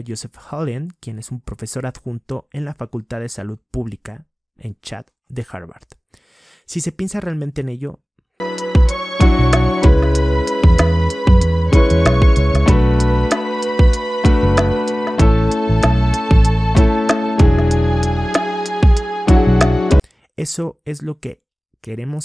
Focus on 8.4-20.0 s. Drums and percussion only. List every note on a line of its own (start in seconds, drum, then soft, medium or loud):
8.58 closed hi-hat medium
8.75 kick medium
8.89 closed hi-hat medium
9.21 kick medium
9.21 closed hi-hat medium
9.53 snare loud
9.53 closed hi-hat medium
9.83 kick loud
9.83 closed hi-hat medium
10.02 snare soft
10.15 closed hi-hat medium
10.47 closed hi-hat medium
10.64 kick medium
10.78 snare loud
10.78 closed hi-hat medium
11.10 closed hi-hat medium
11.27 kick medium
11.41 closed hi-hat medium
11.73 kick medium
11.73 closed hi-hat medium
11.90 closed hi-hat medium
12.06 snare loud
12.06 closed hi-hat medium
12.22 kick medium
12.36 closed hi-hat medium
12.55 snare soft
12.55 closed hi-hat soft
12.68 kick loud
12.68 closed hi-hat medium
13.00 closed hi-hat medium
13.31 snare loud
13.31 closed hi-hat medium
13.63 closed hi-hat medium
13.79 kick medium
13.93 closed hi-hat medium
14.25 kick medium
14.25 closed hi-hat medium
14.57 snare loud
14.57 closed hi-hat medium
14.88 closed hi-hat medium
15.07 snare soft
15.19 kick loud
15.19 closed hi-hat loud
15.51 closed hi-hat medium
15.83 snare loud
15.83 closed hi-hat medium
16.14 closed hi-hat medium
16.31 kick medium
16.45 closed hi-hat medium
16.76 kick medium
16.76 closed hi-hat medium
17.09 snare loud
17.09 closed hi-hat medium
17.39 kick loud
17.39 closed hi-hat medium
17.58 snare soft
17.71 closed hi-hat medium
18.03 closed hi-hat medium
18.34 snare loud
18.34 closed hi-hat loud
18.66 closed hi-hat medium
18.83 kick medium
18.97 closed hi-hat medium
19.28 kick medium
19.28 closed hi-hat medium
19.61 snare loud
19.61 closed hi-hat medium
19.91 kick loud
19.91 closed hi-hat medium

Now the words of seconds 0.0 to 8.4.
Joseph Holland, quien es un profesor adjunto en la Facultad de Salud Pública en Chat de Harvard. Si se piensa realmente en ello,